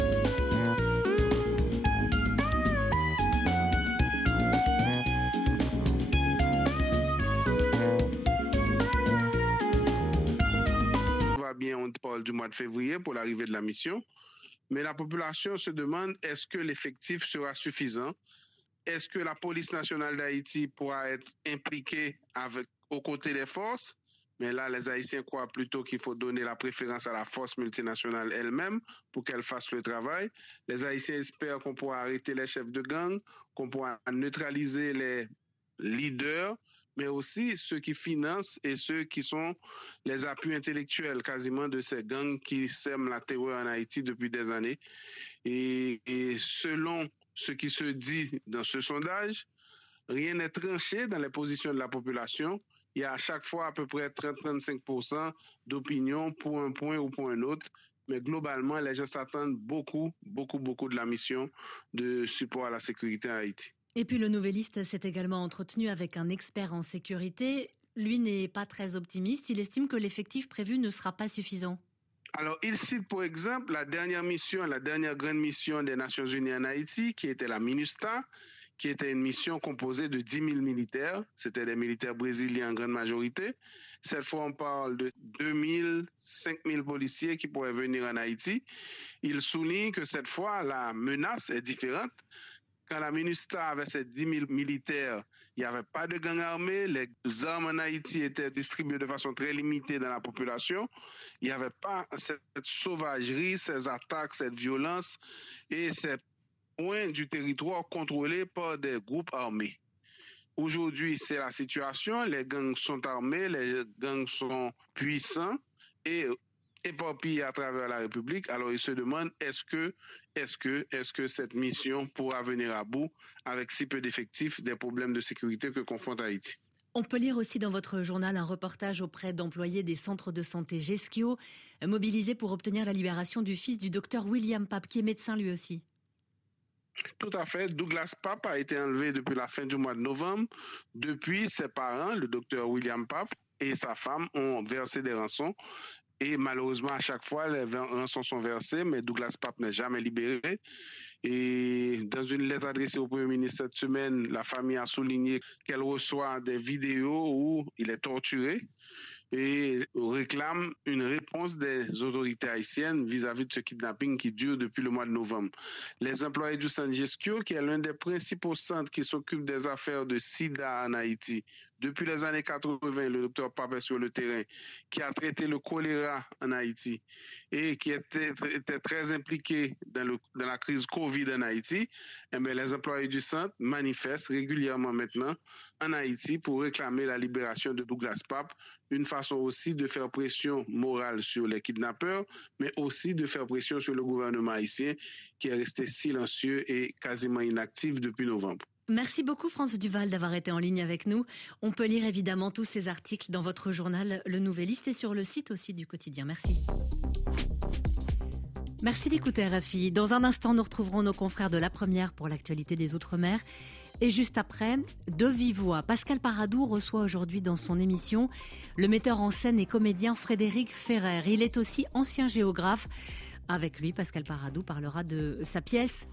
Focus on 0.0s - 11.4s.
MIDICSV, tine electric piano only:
0, 0, Header, 1, 2, 480
1, 0, Start_track
1, 0, Tempo, 534759
1, 1660, Time_signature, 4, 2, 24, 8
1, 10198, End_track
2, 0, Start_track
2, 0, Title_t, "Tine electric piano"
2, 0, Program_c, 0, 4
2, 0, Note_on_c, 0, 56, 74
2, 0, Note_on_c, 0, 58, 71
2, 0, Note_on_c, 0, 61, 77
2, 0, Note_on_c, 0, 65, 71
2, 0, Note_on_c, 0, 68, 93
2, 219, Note_off_c, 0, 56, 0
2, 219, Note_off_c, 0, 61, 0
2, 219, Note_off_c, 0, 65, 0
2, 219, Note_off_c, 0, 68, 0
2, 220, Note_off_c, 0, 58, 0
2, 340, Note_on_c, 0, 58, 62
2, 342, Note_on_c, 0, 56, 67
2, 342, Note_on_c, 0, 65, 63
2, 342, Note_on_c, 0, 68, 76
2, 345, Note_on_c, 0, 61, 60
2, 519, Note_off_c, 0, 58, 0
2, 520, Note_off_c, 0, 65, 0
2, 521, Note_off_c, 0, 56, 0
2, 521, Note_off_c, 0, 68, 0
2, 522, Note_off_c, 0, 61, 0
2, 586, Note_on_c, 0, 68, 25
2, 587, Note_on_c, 0, 65, 26
2, 641, Note_off_c, 0, 65, 0
2, 641, Note_off_c, 0, 68, 0
2, 711, Note_on_c, 0, 65, 27
2, 712, Note_on_c, 0, 70, 29
2, 763, Note_off_c, 0, 65, 0
2, 764, Note_off_c, 0, 70, 0
2, 944, Note_on_c, 0, 58, 79
2, 944, Note_on_c, 0, 61, 82
2, 945, Note_on_c, 0, 56, 88
2, 946, Note_on_c, 0, 70, 101
2, 947, Note_on_c, 0, 65, 81
2, 1211, Note_off_c, 0, 56, 0
2, 1211, Note_off_c, 0, 58, 0
2, 1211, Note_off_c, 0, 61, 0
2, 1212, Note_off_c, 0, 65, 0
2, 1212, Note_off_c, 0, 70, 0
2, 1302, Note_on_c, 0, 58, 57
2, 1302, Note_on_c, 0, 70, 70
2, 1303, Note_on_c, 0, 56, 64
2, 1304, Note_on_c, 0, 65, 53
2, 1305, Note_on_c, 0, 61, 61
2, 1659, Note_off_c, 0, 56, 0
2, 1659, Note_off_c, 0, 58, 0
2, 1659, Note_off_c, 0, 70, 0
2, 1660, Note_off_c, 0, 61, 0
2, 1660, Note_off_c, 0, 65, 0
2, 1787, Note_on_c, 0, 63, 65
2, 1790, Note_on_c, 0, 54, 81
2, 1792, Note_on_c, 0, 58, 65
2, 1793, Note_on_c, 0, 59, 73
2, 1793, Note_on_c, 0, 68, 83
2, 2142, Note_off_c, 0, 63, 0
2, 2143, Note_off_c, 0, 54, 0
2, 2144, Note_off_c, 0, 58, 0
2, 2144, Note_off_c, 0, 68, 0
2, 2145, Note_off_c, 0, 59, 0
2, 2266, Note_on_c, 0, 59, 65
2, 2269, Note_on_c, 0, 58, 60
2, 2269, Note_on_c, 0, 63, 63
2, 2270, Note_on_c, 0, 54, 70
2, 2270, Note_on_c, 0, 66, 81
2, 2442, Note_off_c, 0, 59, 0
2, 2444, Note_off_c, 0, 54, 0
2, 2444, Note_off_c, 0, 58, 0
2, 2444, Note_off_c, 0, 63, 0
2, 2444, Note_off_c, 0, 66, 0
2, 2511, Note_on_c, 0, 66, 28
2, 2513, Note_on_c, 0, 63, 24
2, 2563, Note_off_c, 0, 66, 0
2, 2564, Note_off_c, 0, 63, 0
2, 2627, Note_on_c, 0, 63, 23
2, 2628, Note_on_c, 0, 68, 27
2, 2682, Note_off_c, 0, 63, 0
2, 2682, Note_off_c, 0, 68, 0
2, 2865, Note_on_c, 0, 58, 80
2, 2866, Note_on_c, 0, 54, 95
2, 2867, Note_on_c, 0, 59, 86
2, 2867, Note_on_c, 0, 63, 89
2, 2867, Note_on_c, 0, 68, 100
2, 3131, Note_off_c, 0, 58, 0
2, 3132, Note_off_c, 0, 54, 0
2, 3132, Note_off_c, 0, 68, 0
2, 3133, Note_off_c, 0, 59, 0
2, 3133, Note_off_c, 0, 63, 0
2, 3227, Note_on_c, 0, 58, 56
2, 3228, Note_on_c, 0, 54, 68
2, 3229, Note_on_c, 0, 59, 54
2, 3229, Note_on_c, 0, 68, 77
2, 3230, Note_on_c, 0, 63, 52
2, 3581, Note_off_c, 0, 58, 0
2, 3582, Note_off_c, 0, 54, 0
2, 3583, Note_off_c, 0, 59, 0
2, 3583, Note_off_c, 0, 63, 0
2, 3583, Note_off_c, 0, 68, 0
2, 3711, Note_on_c, 0, 68, 83
2, 3712, Note_on_c, 0, 54, 85
2, 3712, Note_on_c, 0, 58, 68
2, 3712, Note_on_c, 0, 63, 71
2, 3714, Note_on_c, 0, 61, 65
2, 4064, Note_off_c, 0, 54, 0
2, 4064, Note_off_c, 0, 58, 0
2, 4064, Note_off_c, 0, 63, 0
2, 4064, Note_off_c, 0, 68, 0
2, 4065, Note_off_c, 0, 61, 0
2, 4186, Note_on_c, 0, 54, 68
2, 4186, Note_on_c, 0, 58, 66
2, 4186, Note_on_c, 0, 63, 63
2, 4188, Note_on_c, 0, 61, 55
2, 4188, Note_on_c, 0, 70, 73
2, 4362, Note_off_c, 0, 54, 0
2, 4362, Note_off_c, 0, 58, 0
2, 4362, Note_off_c, 0, 63, 0
2, 4363, Note_off_c, 0, 61, 0
2, 4364, Note_off_c, 0, 70, 0
2, 4428, Note_on_c, 0, 63, 24
2, 4436, Note_on_c, 0, 66, 30
2, 4482, Note_off_c, 0, 63, 0
2, 4486, Note_off_c, 0, 66, 0
2, 4550, Note_on_c, 0, 71, 28
2, 4553, Note_on_c, 0, 63, 26
2, 4603, Note_off_c, 0, 71, 0
2, 4604, Note_off_c, 0, 63, 0
2, 4789, Note_on_c, 0, 61, 85
2, 4790, Note_on_c, 0, 63, 74
2, 4791, Note_on_c, 0, 54, 94
2, 4791, Note_on_c, 0, 68, 97
2, 4792, Note_on_c, 0, 58, 84
2, 5027, Note_on_c, 0, 75, 62
2, 5054, Note_off_c, 0, 61, 0
2, 5054, Note_off_c, 0, 63, 0
2, 5055, Note_off_c, 0, 54, 0
2, 5055, Note_off_c, 0, 58, 0
2, 5055, Note_off_c, 0, 68, 0
2, 5138, Note_on_c, 0, 54, 74
2, 5138, Note_on_c, 0, 61, 65
2, 5139, Note_on_c, 0, 63, 67
2, 5141, Note_on_c, 0, 58, 68
2, 5142, Note_on_c, 0, 68, 76
2, 5247, Note_off_c, 0, 75, 0
2, 5256, Note_on_c, 0, 78, 56
2, 5481, Note_off_c, 0, 78, 0
2, 5497, Note_off_c, 0, 54, 0
2, 5497, Note_off_c, 0, 61, 0
2, 5498, Note_off_c, 0, 63, 0
2, 5499, Note_off_c, 0, 58, 0
2, 5499, Note_off_c, 0, 68, 0
2, 5620, Note_on_c, 0, 63, 75
2, 5621, Note_on_c, 0, 54, 71
2, 5622, Note_on_c, 0, 59, 76
2, 5622, Note_on_c, 0, 68, 91
2, 5625, Note_on_c, 0, 61, 70
2, 5978, Note_off_c, 0, 54, 0
2, 5978, Note_off_c, 0, 63, 0
2, 5979, Note_off_c, 0, 59, 0
2, 5979, Note_off_c, 0, 68, 0
2, 5981, Note_off_c, 0, 61, 0
2, 6088, Note_on_c, 0, 61, 65
2, 6091, Note_on_c, 0, 59, 59
2, 6091, Note_on_c, 0, 63, 57
2, 6093, Note_on_c, 0, 54, 69
2, 6095, Note_on_c, 0, 65, 75
2, 6274, Note_off_c, 0, 61, 0
2, 6275, Note_off_c, 0, 59, 0
2, 6275, Note_off_c, 0, 63, 0
2, 6276, Note_off_c, 0, 54, 0
2, 6277, Note_off_c, 0, 65, 0
2, 6458, Note_on_c, 0, 68, 24
2, 6460, Note_on_c, 0, 63, 24
2, 6517, Note_off_c, 0, 68, 0
2, 6518, Note_off_c, 0, 63, 0
2, 6693, Note_on_c, 0, 54, 93
2, 6693, Note_on_c, 0, 68, 107
2, 6694, Note_on_c, 0, 61, 86
2, 6694, Note_on_c, 0, 63, 83
2, 6696, Note_on_c, 0, 59, 78
2, 6965, Note_off_c, 0, 54, 0
2, 6965, Note_off_c, 0, 68, 0
2, 6966, Note_off_c, 0, 61, 0
2, 6966, Note_off_c, 0, 63, 0
2, 6967, Note_off_c, 0, 59, 0
2, 7050, Note_on_c, 0, 63, 55
2, 7053, Note_on_c, 0, 70, 73
2, 7055, Note_on_c, 0, 54, 63
2, 7056, Note_on_c, 0, 59, 57
2, 7057, Note_on_c, 0, 61, 55
2, 7413, Note_off_c, 0, 63, 0
2, 7415, Note_off_c, 0, 54, 0
2, 7415, Note_off_c, 0, 70, 0
2, 7416, Note_off_c, 0, 59, 0
2, 7417, Note_off_c, 0, 61, 0
2, 7529, Note_on_c, 0, 68, 92
2, 7530, Note_on_c, 0, 56, 77
2, 7530, Note_on_c, 0, 58, 73
2, 7531, Note_on_c, 0, 61, 78
2, 7533, Note_on_c, 0, 65, 68
2, 7892, Note_off_c, 0, 68, 0
2, 7893, Note_off_c, 0, 56, 0
2, 7893, Note_off_c, 0, 58, 0
2, 7893, Note_off_c, 0, 61, 0
2, 7894, Note_off_c, 0, 65, 0
2, 8013, Note_on_c, 0, 58, 61
2, 8015, Note_on_c, 0, 70, 76
2, 8016, Note_on_c, 0, 61, 66
2, 8017, Note_on_c, 0, 65, 65
2, 8018, Note_on_c, 0, 56, 74
2, 8195, Note_off_c, 0, 58, 0
2, 8196, Note_off_c, 0, 70, 0
2, 8197, Note_off_c, 0, 61, 0
2, 8197, Note_off_c, 0, 65, 0
2, 8198, Note_off_c, 0, 56, 0
2, 8256, Note_on_c, 0, 65, 26
2, 8258, Note_on_c, 0, 70, 28
2, 8315, Note_off_c, 0, 65, 0
2, 8316, Note_off_c, 0, 70, 0
2, 8380, Note_on_c, 0, 65, 26
2, 8385, Note_on_c, 0, 68, 28
2, 8438, Note_off_c, 0, 65, 0
2, 8440, Note_off_c, 0, 68, 0
2, 8618, Note_on_c, 0, 68, 103
2, 8620, Note_on_c, 0, 58, 88
2, 8620, Note_on_c, 0, 61, 83
2, 8621, Note_on_c, 0, 65, 90
2, 8623, Note_on_c, 0, 56, 96
2, 8887, Note_off_c, 0, 68, 0
2, 8888, Note_off_c, 0, 58, 0
2, 8888, Note_off_c, 0, 61, 0
2, 8889, Note_off_c, 0, 56, 0
2, 8889, Note_off_c, 0, 65, 0
2, 8981, Note_on_c, 0, 58, 59
2, 8985, Note_on_c, 0, 56, 67
2, 8985, Note_on_c, 0, 61, 55
2, 8988, Note_on_c, 0, 65, 58
2, 8989, Note_on_c, 0, 70, 73
2, 9337, Note_off_c, 0, 58, 0
2, 9339, Note_off_c, 0, 56, 0
2, 9339, Note_off_c, 0, 61, 0
2, 9341, Note_off_c, 0, 65, 0
2, 9341, Note_off_c, 0, 70, 0
2, 9450, Note_on_c, 0, 63, 82
2, 9451, Note_on_c, 0, 59, 67
2, 9452, Note_on_c, 0, 56, 83
2, 9455, Note_on_c, 0, 70, 94
2, 9456, Note_on_c, 0, 66, 74
2, 9811, Note_off_c, 0, 63, 0
2, 9812, Note_off_c, 0, 56, 0
2, 9812, Note_off_c, 0, 59, 0
2, 9814, Note_off_c, 0, 66, 0
2, 9814, Note_off_c, 0, 70, 0
2, 9935, Note_on_c, 0, 59, 62
2, 9937, Note_on_c, 0, 63, 70
2, 9939, Note_on_c, 0, 66, 64
2, 9940, Note_on_c, 0, 70, 72
2, 9941, Note_on_c, 0, 56, 68
2, 10115, Note_off_c, 0, 59, 0
2, 10116, Note_off_c, 0, 63, 0
2, 10117, Note_off_c, 0, 66, 0
2, 10117, Note_off_c, 0, 70, 0
2, 10118, Note_off_c, 0, 56, 0
2, 10198, End_track
0, 0, End_of_file